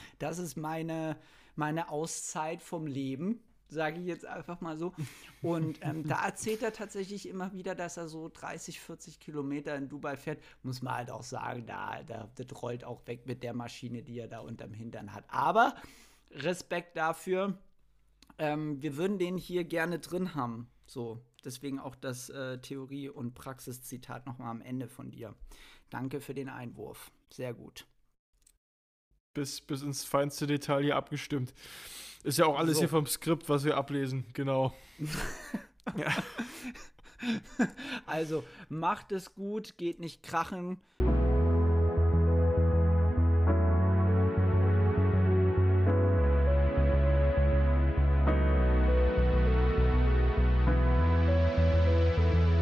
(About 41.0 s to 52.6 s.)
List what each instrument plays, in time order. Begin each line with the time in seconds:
Already playing: analog synth bass B1, supersaw synth B3, downlifter
41.07 grand piano E3 G#3 B3 E4, supersaw synth E3 G#3 G#4, soft synth lead G#4
41.37 analog synth bass E2
41.67 soft synth lead G#4
41.97 analog synth bass E2
42.13 analog synth bass E2
42.27 soft synth lead B4
42.57 analog synth bass E2
42.73 analog synth bass E2
43.17 analog synth bass E2
43.47 supersaw synth E3 A3 C#4 F#4, grand piano F#3 A3 C#4 E4
43.77 analog synth bass F#2
44.07 soft synth lead A4
44.37 analog synth bass F#2
44.53 analog synth bass F#2
44.67 soft synth lead G#4
44.97 analog synth bass F#2
45.13 analog synth bass F#2
45.27 soft synth lead F#4
45.57 analog synth bass F#2
45.87 supersaw synth C#3 G#3 B3 E4, grand piano G#3 B3 C#4 E4, soft synth lead B4
46.17 analog synth bass C#2
46.47 soft synth lead C#5
46.77 analog synth bass C#2
46.93 analog synth bass C#2
47.07 soft synth lead C#5
47.37 analog synth bass C#2
47.53 analog synth bass C#2
47.97 analog synth bass C#2
48.27 supersaw synth D#3 A3 F#4, grand piano F#3 A3 B3 D#4
48.57 analog synth bass B1
48.87 soft synth lead B4
49.17 analog synth bass B1
49.33 analog synth bass B1
49.47 soft synth lead A4
49.77 analog synth bass B1
49.93 analog synth bass B1
50.07 soft synth lead G#4
50.37 analog synth bass B1
50.67 supersaw synth G#2 E3 E4, grand piano E3 B3 E4
50.97 analog synth bass E2
51.27 soft synth lead C#5
51.57 analog synth bass E2, soft synth lead C#5
51.73 analog synth bass E2
51.87 soft synth lead B4
52.17 analog synth bass E2, soft synth lead A4
52.33 analog synth bass E2
52.47 soft synth lead G#4